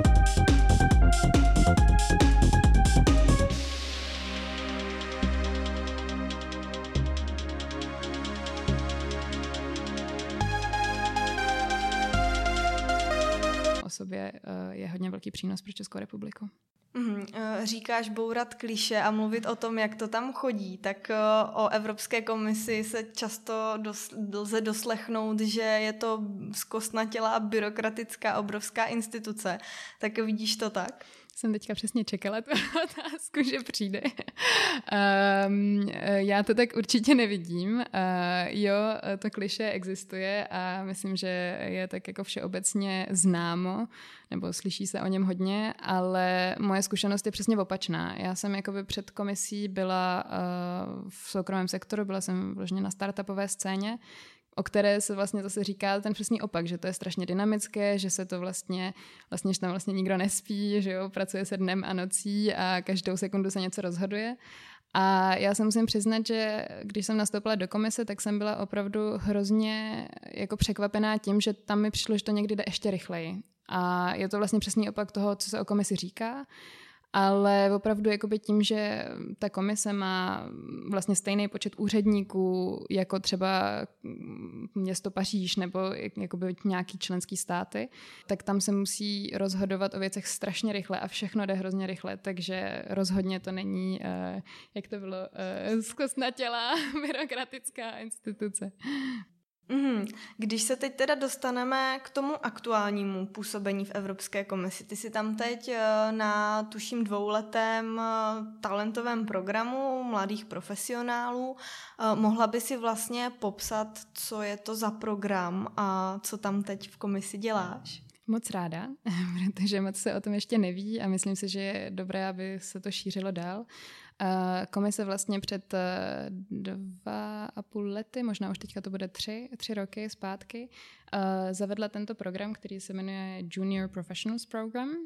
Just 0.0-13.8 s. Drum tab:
CC |----------------|----------------|x---------------|----------------|
HH |xxoxxxoxx-oxxxox|xxoxxxoxxxoxxxox|xxxxxxxxx-xxxxxx|xxxxxxxxx-xxxxxx|
SD |----o-------o---|----o-------o---|----------------|----------------|
BD |o---o---o---o---|o---o---o-o-o---|----------------|----------------|

CC |----------------|----------------|----------------|----------------|
HH |xxxxxxxxx-xxxxxx|xxxxxxxxx-xxxxxx|xxxxxxxxx-xxxxxx|xxxxxxxxx-xxxxxx|
SD |----------------|----------------|----------------|----------------|
BD |----------------|----------------|----------------|----------------|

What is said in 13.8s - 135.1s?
o sobě je hodně velký přínos pro Českou republiku. Mm, říkáš bourat kliše a mluvit o tom, jak to tam chodí, tak eh, o Evropské komisi se často dos, lze doslechnout, že je to zkostnatělá byrokratická obrovská instituce. Tak vidíš to tak? Jsem teďka přesně čekala tu otázku, že přijde. Um, já to tak určitě nevidím. Uh, jo, to kliše existuje a myslím, že je tak jako všeobecně známo, nebo slyší se o něm hodně, ale moje zkušenost je přesně opačná. Já jsem jakoby před komisí byla uh, v soukromém sektoru, byla jsem vložně na startupové scéně, o které se vlastně zase říká ten přesný opak, že to je strašně dynamické, že se to vlastně, vlastně, že tam vlastně nikdo nespí, že jo, pracuje se dnem a nocí a každou sekundu se něco rozhoduje. A já se musím přiznat, že když jsem nastoupila do komise, tak jsem byla opravdu hrozně jako překvapená tím, že tam mi přišlo, že to někdy jde ještě rychleji. A je to vlastně přesný opak toho, co se o komisi říká ale opravdu jakoby tím, že ta komise má vlastně stejný počet úředníků jako třeba město Paříž nebo jakoby nějaký členský státy, tak tam se musí rozhodovat o věcech strašně rychle a všechno jde hrozně rychle, takže rozhodně to není, eh, jak to bylo, eh, zkostnatělá byrokratická instituce. Mm, když se teď teda dostaneme k tomu aktuálnímu působení v Evropské komisi, ty si tam teď eh, na tuším dvouletém eh, talentovém programu mladých profesionálů. Eh, mohla by si vlastně popsat, co je to za program a co tam teď v komisi děláš? Moc ráda, protože moc se o tom ještě neví a myslím si, že je dobré, aby se to šířilo dál. Komise vlastně před eh, dva a půl lety, možná už teďka to bude tři, tři roky zpátky, eh, zavedla tento program, který se jmenuje Junior Professionals Program